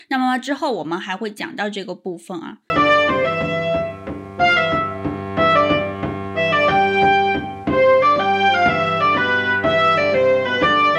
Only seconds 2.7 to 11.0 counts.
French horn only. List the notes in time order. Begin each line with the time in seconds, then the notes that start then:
2.74 D3
3.08 C3
3.24 E3
4.38 F3
4.55 E3
5.37 E3
5.53 D3
6.35 E3
6.52 D3
6.68 G3
7.67 C3
7.82 C3
8.00 D3
8.16 G3
8.50 F3
8.66 E3
9.00 D3
9.17 B2
9.64 E3
9.80 E3
9.95 D3
10.11 C3
10.44 B2
10.61 D3
10.94 E3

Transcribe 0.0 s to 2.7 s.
那么之后我们还会讲到这个部分啊。